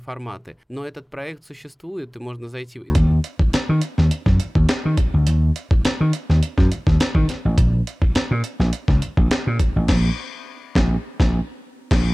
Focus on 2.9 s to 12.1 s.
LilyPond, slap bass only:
\new Staff \with { instrumentName = "Slap bass" } { \clef bass \time 4/4 \key bes \minor \tempo 4 = 104 ees,8 r8. ees16 r16 ees,16 r16 ges,16 r16 ees,16 r16 ees16 r16 d,16 | ees,8 r8. ees16 r16 ees,16 r16 ges,16 r16 ees,16 r16 ees16 r16 a,,16 | bes,,8 r8. bes,16 r16 bes,,16 r16 des,16 r16 bes,,16 r16 bes,16 r16 a,,16 | bes,,8 r4 bes,,8 r16 bes,,8 r8. bes,,8 | }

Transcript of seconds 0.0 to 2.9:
форматы. Но этот проект существует, и можно зайти в